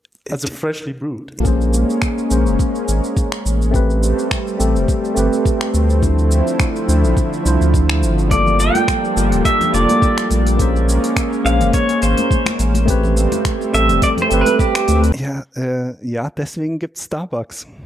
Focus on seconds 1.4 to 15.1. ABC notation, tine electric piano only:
X:1
M:4/4
L:1/8
Q:"Swing 16ths" 1/4=105
K:Bblyd
V:1 name="Tine electric piano"
[B,_D_Ac]3 [B,DAc] z4 | [A,CG=B]3 [A,CGA]2 [A,CGB]3 | [F,DEc]3 [F,DEc] z [F,DEc]3 | [G,B,FA]3 [G,B,FG]2 [G,B,FA]3 |
[B,_D_Ac]3 [B,DAc] z4 | [A,CG=B]3 [A,CGA]2 [A,CGB]3 |]